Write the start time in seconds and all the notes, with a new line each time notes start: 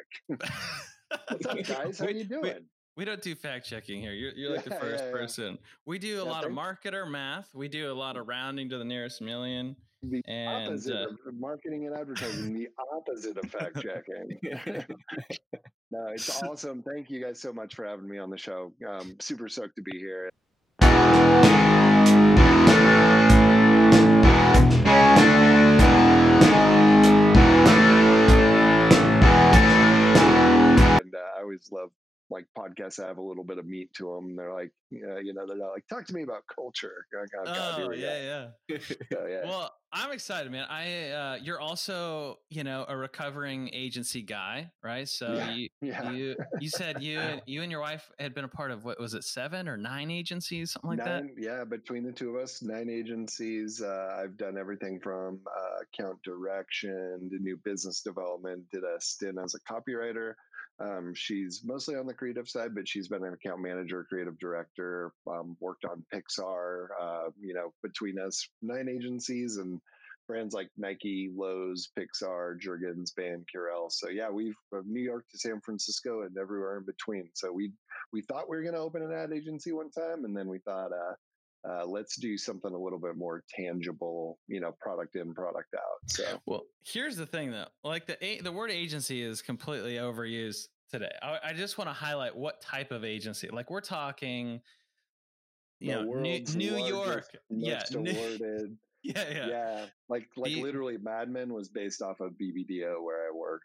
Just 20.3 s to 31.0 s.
20.81 E1 E2 B2 E3, kick, closed hi-hat
21.13 snare
21.43 G#1 G#2 D#3 G#3, snare, closed hi-hat
22.06 closed hi-hat
22.37 E1 E2 B2 E3, kick
22.67 A1 A2 E3 A3, snare, closed hi-hat
23.30 kick, closed hi-hat
23.92 snare, closed hi-hat
24.23 E1 E2 B2 E3, kick
24.54 E1 E2 B2, kick, closed hi-hat
24.70 snare
24.85 C#2 C#3 G#3 C#4
25.15 D2 D3 A3 D4, snare, closed hi-hat
25.79 E1 E2 B2 E3, kick, closed hi-hat
26.41 G#1 G#2 D#3 G#3, snare, closed hi-hat
27.03 closed hi-hat
27.34 E1 E2 B2 E3, kick
27.65 A1 A2 E3 A3, snare, closed hi-hat
28.28 kick, closed hi-hat
28.91 snare, closed hi-hat
29.22 E1 E2 B2 E3, kick
29.52 A1 A2 E3 A3, kick, closed hi-hat
29.69 snare
30.15 E1 E2 B2 E3, snare, closed hi-hat
30.77 E1 E2 B2 E3 G#3 B3 G#4, kick, closed hi-hat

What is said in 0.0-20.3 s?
What's up, guys? How you doing? We don't do fact checking here. You're, you're like yeah, the first yeah, yeah. person. We do a lot of marketer math. We do a lot of rounding to the nearest million. The and, opposite uh, of marketing and advertising, the opposite of fact checking. no, it's awesome. Thank you guys so much for having me on the show. Um, super stoked to be here.